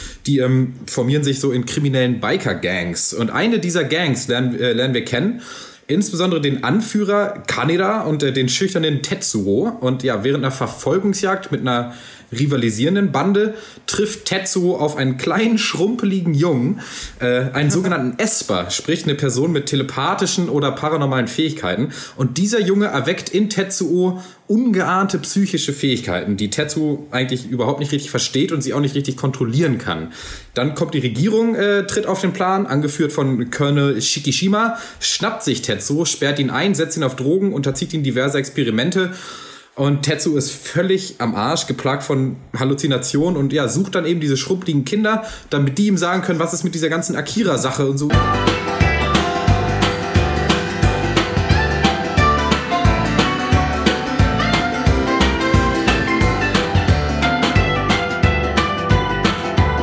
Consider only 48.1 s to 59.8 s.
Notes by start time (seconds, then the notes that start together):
48.12 G1 G2 D3 F3 B3 F4 G4 D5, kick, ride
48.32 G2 D3 F3 B3 F4 G4 B4, ride
48.46 G2 E3 F3 B3 F4 G4 A4, snare, ride
48.66 G2 E3 F3 B3 F4 G4, muted upright bass stroke, ride
48.80 D2 G2 D3 F3 B3 E4 F4 G4, kick, ride
48.99 G2 D3 F3 B3 D4 F4 G4, ride
49.13 G2 E3 F3 B3 F4 G4, snare, ride
49.34 G2 E3 F3 B3 F4 G4, muted upright bass stroke, ride
49.47 G1 G2 D3 F3 B3 F4 G4, kick, ride
49.67 G2 D3 F3 B3 F4 G4, ride
49.80 G2 E3 F3 B3 F4 G4, snare, ride
50.01 G2 E3 F3 B3 F4 G4, muted upright bass stroke, ride
50.14 D2 G2 D3 F3 B3 F4 G4, kick, ride
50.34 G2 D3 F3 B3 F4 G4, ride
50.48 G2 E3 F3 B3 F4 G4, snare, ride
50.68 G2 E3 F3 B3 F4 G4, muted upright bass stroke, ride
50.82 G1 G2 D3 F3 B3 F4 G4, kick, ride
51.02 G2 D3 F3 B3 F4 G4, ride
51.15 G2 E3 F3 B3 F4 G4, snare, ride
51.36 G2 E3 F3 B3 F4 G4, muted upright bass stroke, kick, ride
51.49 D2 G2 D3 F3 B3 F4 G4 A5, kick, ride
51.70 G2 D3 F3 B3 F4 G4, ride
51.83 G2 E3 F3 B3 F4 G4 G5, snare, ride
52.03 G2 E3 F3 B3 F4 G4 E5, muted upright bass stroke, ride
52.17 D2 D3 F#3 A3 C4 D4 A4 D5, kick, ride
52.37 D3 A3 C4 D4 A4 B4, ride
52.50 D3 F#3 B3 C4 D4 A4, snare, ride
52.71 D3 B3 C4 D4 F4 A4, muted upright bass stroke, ride
52.84 A1 D3 F#3 A3 C4 D4 E4 A4, kick, ride
53.04 D3 A3 C4 D4 A4, ride
53.18 D3 F#3 B3 C4 D4 F#4 A4, snare, ride
53.38 D3 B3 C4 D4 A4, muted upright bass stroke, ride
53.51 D2 D3 F#3 A3 C4 D4 A4, kick, ride
53.71 D3 A3 C4 D4 A4, ride
53.85 D3 F#3 B3 C4 D4 A4, snare, ride
54.05 D3 B3 C4 D4 A4, muted upright bass stroke, ride
54.18 A1 D3 F#3 A3 C4 D4 A4, kick, ride
54.38 D3 A3 C4 D4 A4 F5, ride
54.52 D3 F#3 B3 C4 D4 A4, snare, ride
54.72 D3 B3 C4 D4 A4, muted upright bass stroke, ride
54.85 C2 C3 G3 A#3 E4 G4, kick, ride
55.06 C3 G3 A#3 E4 G4 C5, muted upright bass stroke, ride
55.19 C2 C3 G3 A3 A#3 E4 G4 A#4, snare, ride
55.39 C3 A3 A#3 E4 G4 C5, muted upright bass stroke, ride
55.52 A#1 C3 G3 A#3 E4 G4, kick, ride
55.73 C3 G3 A#3 E4 G4, muted upright bass stroke, ride
55.86 A1 C3 G3 A3 A#3 E4 G4 A5, snare, ride
56.07 C3 A3 A#3 E4 G4 C6, muted upright bass stroke, ride
56.20 G1 G2 D3 F3 B3 D4 G4, kick, ride
56.40 G2 D3 F3 B3 D4 G4 A5, ride
56.53 G2 E3 F3 B3 D4 G4 G5, snare, ride
56.74 G2 E3 F3 B3 D4 G4 A5, kick, ride
56.88 D2 D3 F#3 A3 C4 D4 A4, kick, ride
57.08 D3 A3 C4 D4 A4, ride
57.21 D3 F#3 B3 C4 D4 A4 F5, snare
57.42 D3 B3 C4 D4 A4, muted upright bass stroke, snare
57.55 G1 G2 D3 F3 B3 F4 G4 E5, kick, closed hi-hat
57.75 G2 D3 F3 B3 F4 G4 D5
57.88 G2 E3 F3 B3 F4 G4 F5, snare, closed hi-hat
58.09 G2 E3 F3 B3 F4 G4, muted upright bass stroke, closed hi-hat
58.23 D2 G2 D3 F3 B3 F4 G4 E5, kick, closed hi-hat
58.43 G2 D3 F3 B3 F4 G4
58.56 G2 E3 F3 B3 F4 G4 D5, snare, closed hi-hat
58.76 G2 E3 F3 B3 F4 G4, muted upright bass stroke, closed hi-hat
58.89 G1 G2 D3 F3 B3 F4 G4 B4, kick, closed hi-hat
59.09 G2 D3 F3 B3 F4 G4
59.23 G2 E3 F3 B3 F4 G4 A4, snare, closed hi-hat
59.43 G2 E3 F3 B3 F4 G4, muted upright bass stroke, closed hi-hat
59.57 D2 G2 D3 F3 B3 F4 G4 B4, kick, closed hi-hat
59.78 G2 D3 F3 B3 F4 G4